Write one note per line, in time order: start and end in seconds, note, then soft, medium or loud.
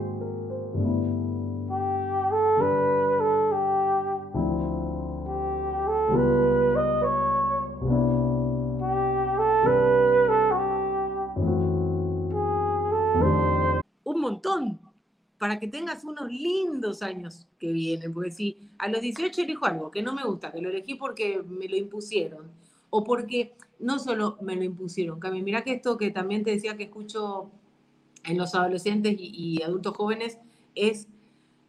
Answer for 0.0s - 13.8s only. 0.00 0.77 G#2 soft
0.00 0.79 D#3 soft
0.00 0.80 A#3 soft
0.00 0.81 C4 soft
0.00 0.83 F#4 soft
0.00 0.47 G#4 soft
0.21 0.67 A#4 soft
0.50 0.96 C5 soft
0.74 4.31 G2 soft
0.74 2.55 D3 soft
0.80 4.34 A3 soft
0.80 4.35 B3 soft
0.85 4.34 E4 soft
1.71 2.33 G4 medium
2.32 2.63 A4 medium
2.57 4.33 D3 soft
2.57 4.35 G3 soft
2.57 4.36 D4 soft
2.61 3.22 B4 medium
3.20 3.53 A4 medium
3.52 4.23 G4 medium
4.34 6.10 D2 soft
4.34 6.11 D3 soft
4.34 6.11 F3 soft
4.34 6.11 C4 soft
4.34 6.11 E4 soft
5.28 5.89 G4 medium
5.87 6.18 A4 medium
6.08 7.86 C#2 soft
6.08 7.86 C#3 soft
6.08 7.87 G3 soft
6.08 7.85 B3 soft
6.13 7.88 F4 soft
6.13 6.77 B4 medium
6.76 7.03 D#5 medium
7.01 7.05 B4 soft
7.01 7.75 C#5 medium
7.81 11.38 C2 soft
7.81 9.61 C3 soft
7.86 11.41 B3 soft
7.86 9.64 D4 soft
7.92 11.43 E4 soft
8.81 9.40 G4 medium
9.38 9.68 A4 medium
9.62 11.40 C3 soft
9.62 11.41 G3 soft
9.62 11.42 C4 soft
9.62 11.42 D4 soft
9.67 10.30 B4 medium
10.29 10.53 A4 medium
10.51 10.59 F#4 medium
10.58 11.30 G4 medium
11.36 13.16 F#2 soft
11.36 13.18 E3 soft
11.42 13.18 A3 soft
11.42 13.21 C4 soft
11.47 13.22 F#4 soft
12.33 12.93 G#4 medium
12.92 13.24 A4 medium
13.14 13.82 F2 soft
13.14 13.82 D#3 soft
13.19 13.82 A3 soft
13.19 13.82 D4 soft
13.19 13.82 C5 medium
13.25 13.82 G4 soft